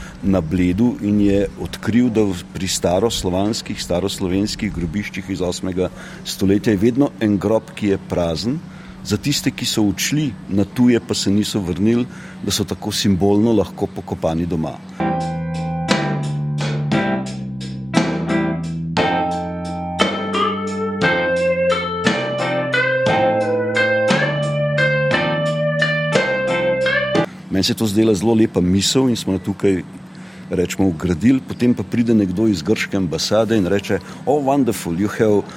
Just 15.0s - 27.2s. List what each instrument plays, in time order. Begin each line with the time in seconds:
Already playing: fingered electric bass E2, upright piano B4 C5 G5
15.20 closed hi-hat
15.54 closed hi-hat
15.88 fingered electric bass D2, clean electric guitar G3 C4 E4, snare, closed hi-hat
16.23 closed hi-hat
16.58 snare, closed hi-hat
16.91 fingered electric bass C2, clean electric guitar A2 G3 C4 E4, kick, closed hi-hat
17.26 closed hi-hat
17.60 closed hi-hat
17.94 fingered electric bass E2, clean electric guitar G3 C4 E4, snare, closed hi-hat
18.27 clean electric guitar A2 G3 C4 E4, closed hi-hat
18.63 closed hi-hat
18.97 fingered electric bass F2, clean electric guitar F3 C4 D#4 A4, upright piano D#4 A4 G5, kick, closed hi-hat
19.31 closed hi-hat
19.65 closed hi-hat
19.99 fingered electric bass G2, clean electric guitar D#4 A4, lead electric guitar A4, snare, closed hi-hat
20.03 clean electric guitar C4
20.33 lead electric guitar A4, closed hi-hat
20.67 closed hi-hat
21.01 fingered electric bass F2, clean electric guitar F3 C4 D#4 A4, lead electric guitar C5, kick, closed hi-hat
21.36 closed hi-hat
21.69 lead electric guitar A4, closed hi-hat
22.04 fingered electric bass C3, clean electric guitar D#4 A4, lead electric guitar D5, snare, closed hi-hat
22.08 clean electric guitar C4
22.38 clean electric guitar F3 C4 D#4 A4, closed hi-hat
22.73 lead electric guitar C5, closed hi-hat
23.06 fingered electric bass A2, clean electric guitar F3 C4 D#4, upright piano D#4 A4 G5, kick, closed hi-hat
23.10 clean electric guitar A4
23.40 lead electric guitar B4, closed hi-hat
23.75 lead electric guitar C5, closed hi-hat
24.08 fingered electric bass D2, clean electric guitar D#4 A4, snare, closed hi-hat
24.12 clean electric guitar C4, lead electric guitar D5
24.42 closed hi-hat
24.78 lead electric guitar C5, closed hi-hat
25.11 fingered electric bass D#2, clean electric guitar F3 C4 D#4 A4, lead electric guitar D5, kick, closed hi-hat
25.45 closed hi-hat
25.79 lead electric guitar D5, closed hi-hat
26.12 fingered electric bass C2, clean electric guitar C4 D#4 A4, lead electric guitar C5, snare, closed hi-hat
26.47 clean electric guitar F3 C4 D#4 A4, closed hi-hat
26.81 closed hi-hat
26.86 lead electric guitar D5
27.15 fingered electric bass G#1, clean electric guitar E3 G#3 D4 G4, upright piano G#4 D5, kick, closed hi-hat
27.19 upright piano G#5